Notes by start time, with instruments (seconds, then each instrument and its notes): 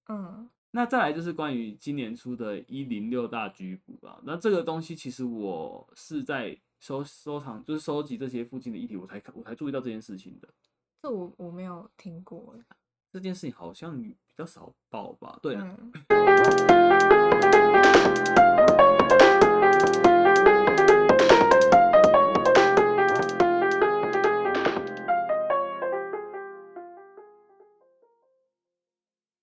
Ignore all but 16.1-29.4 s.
Already playing: 808-style bass F1, ambient pad C3 F3 G#3 F4, upright piano G#4
16.27 upright piano G4
16.37 808-style bass C3, closed hi-hat
16.44 808-style bass F1, closed hi-hat
16.51 closed hi-hat
16.58 closed hi-hat
16.69 808-style bass F1, upright piano F4, kick, closed hi-hat
16.90 upright piano G4
17.00 closed hi-hat
17.11 808-style bass G#1, upright piano G#4
17.32 808-style bass F1, cross-stick
17.42 upright piano G4, closed hi-hat
17.53 upright piano G#4, closed hi-hat
17.74 808-style bass F2, upright piano G4
17.84 snare, closed hi-hat
17.94 808-style bass F1, snare
18.05 808-style bass F1, kick
18.16 closed hi-hat
18.26 closed hi-hat
18.37 808-style bass F1, upright piano F5, kick, closed hi-hat
18.57 808-style bass F2, upright piano D#5
18.68 808-style bass F1, kick, closed hi-hat
18.79 upright piano C#5
18.99 808-style bass F1, kick, cross-stick
19.10 upright piano C5, closed hi-hat
19.20 upright piano G4, snare
19.41 808-style bass F1, upright piano G#4, kick, closed hi-hat
19.62 upright piano G4
19.73 808-style bass G#1, closed hi-hat
19.80 808-style bass D#1, closed hi-hat
19.87 closed hi-hat
19.94 closed hi-hat
20.04 808-style bass F1, upright piano F4, kick, closed hi-hat
20.25 upright piano G4
20.36 808-style bass C2, closed hi-hat
20.46 upright piano G#4
20.67 808-style bass G#1, cross-stick
20.78 upright piano G4, closed hi-hat
20.88 upright piano G#4, closed hi-hat
21.09 808-style bass F1, upright piano C5, kick
21.19 snare, closed hi-hat
21.30 808-style bass F1, upright piano A#4, snare
21.41 808-style bass D#1, kick
21.51 upright piano C5, cross-stick, closed hi-hat
21.61 closed hi-hat
21.72 808-style bass F1, ambient pad C3 F3 G#3 F4, upright piano F5, kick, closed hi-hat
21.93 808-style bass C2, upright piano D#5
22.04 808-style bass F1, kick, closed hi-hat
22.14 upright piano C#5
22.25 808-style bass C2
22.35 808-style bass F1, kick
22.45 upright piano C5, closed hi-hat
22.56 upright piano G4, snare
22.77 808-style bass F1, upright piano G#4, kick, closed hi-hat
22.98 upright piano G4
23.09 808-style bass C3, closed hi-hat
23.16 808-style bass F1, closed hi-hat
23.22 closed hi-hat
23.29 closed hi-hat
23.40 808-style bass F1, upright piano F4, kick, closed hi-hat
23.61 upright piano G4
23.71 closed hi-hat
23.82 808-style bass G#1, upright piano G#4
24.03 808-style bass F1
24.13 upright piano G4, closed hi-hat
24.24 upright piano G#4, closed hi-hat
24.45 808-style bass F2, upright piano G4
24.55 snare, closed hi-hat
24.66 808-style bass F1, snare
24.76 808-style bass F1, kick
24.87 closed hi-hat
24.97 closed hi-hat
25.08 ambient pad F4, upright piano F5
25.29 upright piano D#5
25.50 upright piano C#5
25.82 upright piano C5
25.92 upright piano G4
26.13 upright piano G#4
26.33 upright piano G4
26.76 upright piano F4
26.97 upright piano G4
27.17 upright piano G#4
27.49 upright piano G4
27.60 upright piano G#4
27.81 upright piano C5
28.02 upright piano A#4
28.22 upright piano C5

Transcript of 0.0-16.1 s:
嗯。那再来就是关于今年出的一零六大拘捕吧。那这个东西其实我是在收收藏，就是收集这些附近的议题，我才我才注意到这件事情的。这我我没有听过。这件事情好像比较少报吧？对啊。嗯、